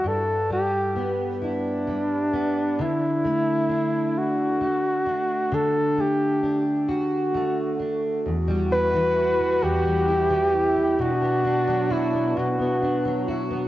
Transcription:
<<
  \new Staff \with { instrumentName = "Flugelhorn" } { \time 6/8 \key d \mixolydian \tempo 4. = 44 a'8 g'8 r8 d'4. | e'4. fis'4. | a'8 g'8 r8 fis'4 r8 | r8 b'4 g'4. |
fis'4 e'8 fis'4 r8 | }
  \new Staff \with { instrumentName = "French horn section" } { \time 6/8 \key d \mixolydian r2. | r2. | r2. | fis'2~ fis'8 e'8 |
d'2 r8 e'8 | }
  \new Staff \with { instrumentName = "Steel-string acoustic guitar" } { \time 6/8 \key d \mixolydian g,8 g8 b8 e'8 g8 b8 | d8 a8 d'4 a8 d'8 | d8 a8 d'8 fis'8 a8 d'8 | e,16 g16 e'16 e8 g16 e,16 g16 e'16 e8 g16 |
b,16 b16 d'16 fis16 fis'16 b16 b,16 b16 d'16 fis16 fis'16 b16 | }
>>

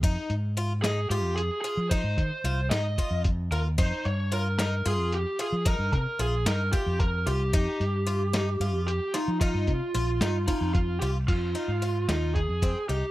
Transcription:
<<
  \new Staff \with { instrumentName = "Lead electric guitar" } { \time 7/8 \key f \minor \tempo 4 = 112 r4. aes'8 g'8 aes'8 aes'8 | c''4. ees''4 r8 bes'8 | c''8 des''8 bes'8 bes'8 aes'8 g'8 aes'8 | bes'8 bes'8 aes'8 bes'8 g'8 bes'8 g'8~ |
g'2~ g'8 g'8 ees'8 | f'2 ees'8 f'8 g'8 | f'4. f'8 aes'4 g'8 | }
  \new Staff \with { instrumentName = "Twelve-string acoustic guitar" } { \time 7/8 \key f \minor ees'4 f'8 ees'8 f'4 f'8 | ees'4 f'8 ees'8 f'4 f'8 | ees'4 f'8 ees'8 f'4 f'8 | ees'4 f'8 ees'8 f'4 f'8 |
ees'4 f'8 ees'8 f'4 f'8 | ees'4 f'8 ees'8 f'4 f'8 | r8 ees'8 f'8 ees'4 c'8 ees'8 | }
  \new Staff \with { instrumentName = "Fretless electric bass" } { \clef bass \time 7/8 \key f \minor f,16 r16 aes,4. aes,16 f,8 r8 f16~ | f16 aes,16 ees16 r16 c,8 aes,8 r16 f,8. ees,8 | f,16 r16 g,4. g,16 f,8 r8 f16~ | f16 g,16 c16 r16 bes,,8 g,8 r16 f,8. c,8 |
f,16 r16 g,4. g,16 f,8 r8 f16~ | f16 g,16 c16 r16 bes,,8 g,8 r16 f,8. c,8 | f,8 r16 aes,8. ees,8. f,8 r16 c,16 r16 | }
  \new DrumStaff \with { instrumentName = "Drums" } \drummode { \time 7/8 <hh bd>8 hh8 hh8 <hh sn>8 hh8 hh8 hh8 | <hh bd>8 <hh bd>8 <hh sn>8 <hh sn>8 <hh bd>8 <hh bd>8 hh8 | <hh bd>8 hh8 hh8 <hh sn>8 hh8 hh8 hh8 | <hh bd>8 <hh bd>8 hh8 <hh sn>8 <hh bd>8 <hh bd>8 hh8 |
<hh bd>8 <hh sn>8 hh8 <hh sn>8 <hh sn>8 hh8 <hh sn>8 | <hh bd>8 <hh bd>8 <hh sn>8 <hh sn>8 <hh bd>8 <hh bd>8 <hh sn>8 | <cymc hh bd>8 hh8 hh8 <hh sn>8 <hh bd>8 <hh bd sn>8 hh8 | }
>>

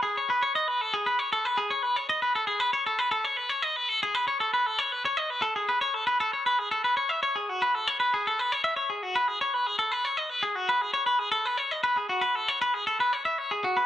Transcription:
\new Staff \with { instrumentName = "Clean electric guitar" } { \time 6/8 \key fis \dorian \tempo 4. = 78 gis'16 cis''16 b'16 cis''16 dis''16 b'16 a'16 gis'16 b'16 cis''16 a'16 b'16 | gis'16 cis''16 b'16 cis''16 dis''16 b'16 a'16 gis'16 b'16 cis''16 a'16 b'16 | a'16 cis''16 b'16 cis''16 dis''16 b'16 a'16 gis'16 b'16 cis''16 a'16 b'16 | a'16 cis''16 b'16 cis''16 dis''16 b'16 a'16 gis'16 b'16 cis''16 a'16 b'16 |
a'16 cis''16 b'16 gis'16 a'16 b'16 cis''16 e''16 cis''16 gis'16 fis'16 b'16 | a'16 cis''16 b'16 gis'16 a'16 b'16 cis''16 e''16 cis''16 gis'16 fis'16 b'16 | gis'16 cis''16 b'16 gis'16 a'16 b'16 cis''16 dis''16 b'16 gis'16 fis'16 b'16 | gis'16 cis''16 b'16 gis'16 a'16 b'16 cis''16 dis''16 b'16 gis'16 fis'16 b'16 |
a'16 cis''16 b'16 gis'16 a'16 b'16 cis''16 e''16 cis''16 gis'16 fis'16 b'16 | }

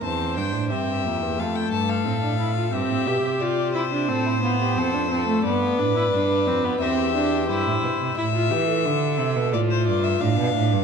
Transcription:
<<
  \new Staff \with { instrumentName = "Violin" } { \time 4/4 \key c \mixolydian \tempo 4 = 88 a''8 g''8 e''4 f''16 g''16 a''16 f''4~ f''16 | e''4 d''8 c''2~ c''8 | d''2 e''4 c''4 | \key a \minor e''2 d''16 c''16 d''16 e''16 f''4 | }
  \new Staff \with { instrumentName = "Violin" } { \time 4/4 \key c \mixolydian c''4 g'4 a'2 | g'4 g'4 a'16 e'16 f'16 g'16 a'8 a'8 | b'2 g'2 | \key a \minor r1 | }
  \new Staff \with { instrumentName = "Viola" } { \time 4/4 \key c \mixolydian c'8 d'8 c'8 bes8 a4 c'16 d'16 e'16 f'16 | c'8 g'8 f'8 e'16 d'16 c'8 b8 c'16 d'16 c'16 a16 | b8 d'16 e'16 d'8 c'16 b16 c'8 d'8 e'4 | \key a \minor e'16 f'16 g'16 a'4~ a'16 f'4 d'4 | }
  \new Staff \with { instrumentName = "Cello" } { \clef bass \time 4/4 \key c \mixolydian e,8 g,16 a,16 g,8 f,16 e,16 f,8 g,8 a,4 | g,16 a,16 b,16 c4~ c16 a,4 f,4 | g,8 a,8 g,8 f,8 e,4 g,16 a,16 b,16 c16 | \key a \minor a,8 e8 d8 c16 b,16 a,8 g,8 a,16 b,16 a,16 g,16 | }
>>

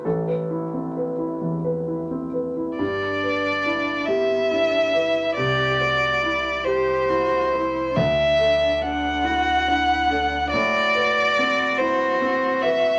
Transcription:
<<
  \new Staff \with { instrumentName = "Violin" } { \time 6/8 \key g \major \tempo 4. = 47 r2. | d''4. e''4. | d''4. c''4. | e''4 fis''2 |
d''4. c''4 e''8 | }
  \new Staff \with { instrumentName = "Cello" } { \time 6/8 \key g \major r2. | d'4. b8 d'8 e'8 | g'8 fis'8 e'8 g'8 fis'8 e'8 | d'4. fis'8 e'8 d'8 |
fis'2. | }
  \new Staff \with { instrumentName = "Grand piano" } { \time 6/8 \key g \major << { a'2~ a'8 r8 | r2. | r2. | r2. |
r2. | } \\ { a,,16 b'16 e'16 c'16 b'16 e'16 e,16 b'16 e'16 c'16 b'16 e'16 | g,8 b'8 e'8 g'8 e'8 b'8 | c,8 c''8 e'8 g'8 e'8 c''8 | d,8 a'8 d'8 e'8 d'8 a'8 |
a,8 b'8 c'8 e'8 c'8 b'8 | } >> }
  \new Staff \with { instrumentName = "Sub bass" } { \clef bass \time 6/8 \key g \major r2. | g,,2. | c,2. | d,2. |
a,,2. | }
>>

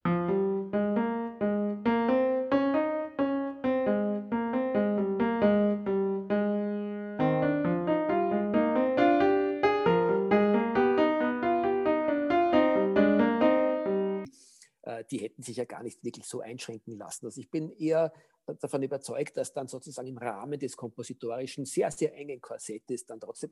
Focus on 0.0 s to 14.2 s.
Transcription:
<<
  \new Staff \with { instrumentName = "Grand piano" } { \time 4/4 \key c \phrygian \tempo 4 = 67 f16 g8 aes16 bes8 aes8 bes16 c'8 des'16 ees'8 des'8 | c'16 aes8 bes16 c'16 aes16 g16 bes16 aes8 g8 aes4 | c'16 d'8 ees'16 f'8 ees'8 f'16 g'8 aes'16 bes'8 aes'8 | g'16 ees'8 f'16 g'16 ees'16 d'16 f'16 ees'8 d'8 ees'4 | }
  \new Staff \with { instrumentName = "Grand piano" } { \clef bass \time 4/4 \key c \phrygian r1 | r1 | ees8 f8 g16 aes16 bes16 c'16 d'4 f16 g16 aes16 bes16 | b8 b4. c'16 g16 aes16 bes16 c'8 g8 | }
>>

